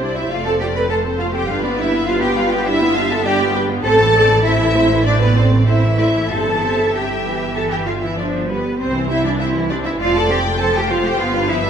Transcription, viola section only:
0.01 G3 E4
0.16 C4 G4
0.31 A3 F4
0.45 C4 A4
0.59 A3 F4
0.73 C4 A4
0.89 A3 F4
1.03 C4 A4
1.18 A3 F4
1.33 C4 A4
1.47 G3 D4
1.62 B3 F4
1.77 G3 D4
1.91 B3 F4
2.06 G3 D4
2.21 B3 F4
2.36 G3 D4
2.51 B3 F4
2.65 G3 D4
2.80 B3 F4
2.95 G3 D4
3.10 B3 F4
3.25 G3 D4
3.39 B3 F4
3.55 G3 D4
3.69 B3 F4
3.83 A3 C4
3.99 E3 A3
4.14 A3 C4
4.28 E3 A3
4.44 A3 C4
4.59 E3 A3
4.74 A3 C4
4.89 E3 A3
5.05 A3 C4
5.20 E3 A3
5.35 A3 C4
5.51 E3 A3
5.66 A3 C4
5.82 E3 A3
5.98 A3 C4
6.15 E3 A3
6.31 G3 C4
6.47 E3 E4
6.63 G3 C4
6.78 E3 E4
6.94 C3
7.24 E3
7.56 E3
7.87 D3
8.02 E3
8.17 F3
8.47 G3
8.78 G3 C4
8.94 E3 E4
9.09 G3 C4
9.25 E3 E4
9.40 G3 C4
9.55 E3 E4
9.70 G3 C4
9.86 E3 E4
10.00 F3 C4
10.15 A3 F4
10.31 F3 C4
10.45 A3 F4
10.60 F3 C4
10.75 A3 F4
10.89 F3 C4
11.04 A3 F4
11.19 F3 B3
11.34 G3 D4
11.48 F3 B3
11.64 G3 D4

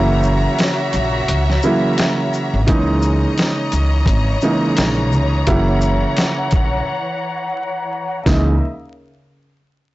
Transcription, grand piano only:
Already playing: C#3 E3 F#3 A#3 E4
1.64 C#3 E3 F#3 A#3 E4
2.67 C#3 E3 G#3 A#3 D#4
4.42 C#3 E3 G#3 A#3 D#4
5.47 C#3 E3 F#3 A#3 E4
8.26 C#3 E3 G#3 A#3 D#4

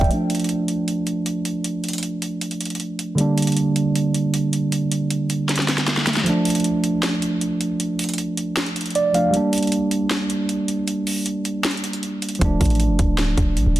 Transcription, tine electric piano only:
Already playing: D5 E5 G5
0.08 F3 A3
0.14 D4
3.15 D3 G3 A#3
3.21 D4
6.24 F3 A3
6.29 D4
8.95 D5
9.13 F3 A3 D4 F5
9.31 G3 A#3
9.36 D4
12.39 F3 A3
12.45 D4

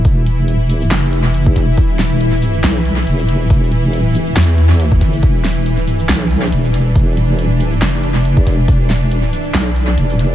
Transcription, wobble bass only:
0.05 E1
0.65 D#1
0.91 F1
2.64 B1
3.07 E1
3.50 E1
4.37 E2
4.82 D#2
5.01 G1
5.23 E1
6.09 B1
6.52 E1
6.96 E1
7.56 D#1
7.82 F1
8.68 E1
9.54 B1
9.98 E1

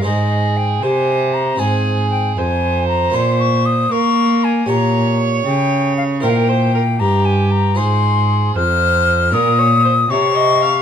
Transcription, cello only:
0.06 G#2
0.83 C3
1.60 G#2
2.37 F2
3.14 A#2
3.92 A#3
4.69 A#2
5.46 C#3
6.23 A#2
7.00 G2
7.77 G#2
8.56 F2
9.33 A#2
10.10 C3

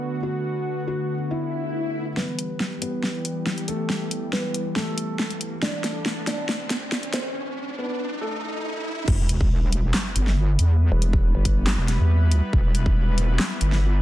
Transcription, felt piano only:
Already playing: B4
0.23 F#4
0.88 F#4
1.31 E4
2.17 B3 B4
2.82 B3 B4
3.68 A3 A4
4.33 B3 B4
4.76 A3 A4
5.62 D4 D5
6.27 D4 D5
7.14 C4 C5
7.78 B3 B4
8.21 A3 A4

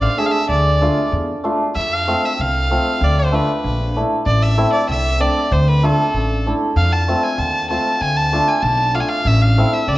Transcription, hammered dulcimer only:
0.18 A3 D4 G#4
0.81 A3 D4 F4
1.44 A3 D4 F4
2.08 A3 C4 F4
2.71 A3 C4 F4
3.32 A3 D4 F4
3.96 A3 D4 E4
4.58 A3 C4 E4
5.20 A3 C4 D4
5.83 A3 D4 F4
6.47 A3 D4 E4
7.08 A3 C4 F4
7.70 A3 C4 F4
8.33 A3 D4 F4
8.94 A3 D4 F4
9.58 A3 C4 E4

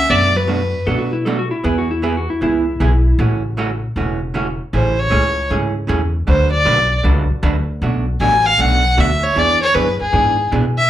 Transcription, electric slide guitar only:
0.87 A4
0.99 F#4
1.13 E4
1.25 A4
1.39 F#4
1.51 E4
1.64 B4
1.78 F#4
1.91 E4
2.03 B4
2.17 F#4
2.30 E4
2.43 E4

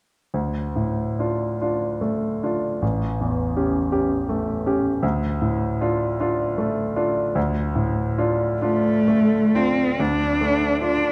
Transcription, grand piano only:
0.34 D2
0.76 A2
1.19 D4 F4
1.61 D4 F4
2.01 A3
2.43 D4 F4
2.82 A1
3.21 E2
3.57 C#4 G4
3.92 C#4 G4
4.29 A3
4.66 C#4 G4
5.03 D2
5.42 A2
5.81 D4 F4
6.20 D4 F4
6.58 A3
6.96 D4 F4
7.35 D2
7.75 A2
8.18 D4 F4
8.62 D4 F4
9.08 A3
9.55 D4 F4
9.99 D2
10.41 A3
10.82 D4 F4

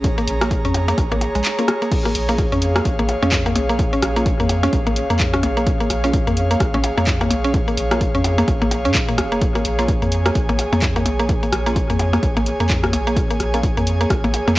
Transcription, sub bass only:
Already playing: A#1
0.27 A#1
0.65 F2
0.98 A#1
1.35 A#1
2.15 A#1
2.52 F2
2.85 A#1
3.23 F2
3.56 A#1
4.02 A#1
4.40 F2
4.73 A#1
5.10 F2
5.43 A#1
5.90 A#1
6.27 F2
6.60 A#1
6.98 F2
7.31 A#1
7.77 A#1
8.15 F2
8.48 A#1
8.85 A#2
9.18 F1
9.65 A#1
10.02 F2
10.35 A#1
10.73 F2
11.06 A#1
11.52 A#1
11.90 F2
12.23 A#1
12.60 F2
12.93 A#1
13.40 A#1
13.77 F2
14.10 A#1
14.48 F2

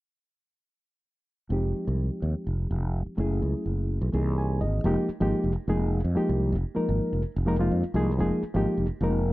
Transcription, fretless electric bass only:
1.50 F1
1.87 C2
2.22 D#2
2.47 F1
2.71 F1
3.06 muted fretless electric bass stroke
3.18 F#1
3.42 C#2
3.66 F#1
4.01 B1
4.13 C2
4.61 G#1
4.84 F1
5.09 muted fretless electric bass stroke
5.21 G#1
5.44 F1
5.68 F1
6.04 F2
6.18 muted fretless electric bass stroke
6.29 C2
6.52 F1
6.77 muted fretless electric bass stroke
6.89 G#1
7.13 F1
7.36 F1
7.71 F2
7.84 muted fretless electric bass stroke
7.94 C2
8.19 F1
8.43 muted fretless electric bass stroke
8.54 G#1
8.78 F1
9.01 F1

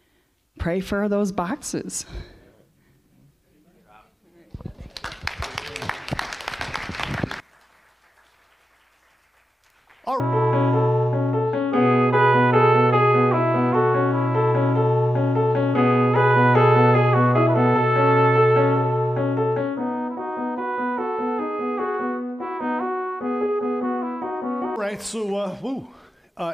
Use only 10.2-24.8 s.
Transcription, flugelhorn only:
Already playing: E4
11.73 G#4
12.13 B4
12.52 A4
12.92 G#4
13.32 E4
13.73 F#4
14.13 E4
15.75 G#4
16.15 B4
16.55 A4
16.94 G#4
17.14 F#4
17.34 G#4
17.49 B4
17.54 A4
19.77 D#4
20.10 E4
20.17 D#4
20.57 B4
20.98 A4
21.39 G#4
21.79 F#4
22.40 E4
22.60 D#4
22.80 F#4
23.21 G#4
23.61 G#4
23.82 F#4
24.02 E4
24.22 D#4
24.43 C#4
24.64 D#4

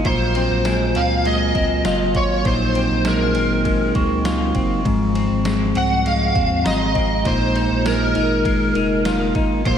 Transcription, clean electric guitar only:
Already playing: G#3 D#4 F4
0.06 A#2
0.36 C4
0.66 G#3
0.96 C4
1.26 G#3
1.56 C4
1.86 F4
2.45 A#2
2.76 C4
3.06 G#3
3.36 C4
3.65 G#3
3.95 C4
4.25 F4
4.55 C4
4.85 G#2
5.16 C4
5.45 G#3
5.75 C4
6.05 G#3
6.35 C4
6.65 F4
6.95 C4
7.25 A#2
7.56 D#4
7.85 G#3
8.16 D#4
8.46 G#3
8.76 D#4
9.06 F4
9.36 D#4
9.66 A#2

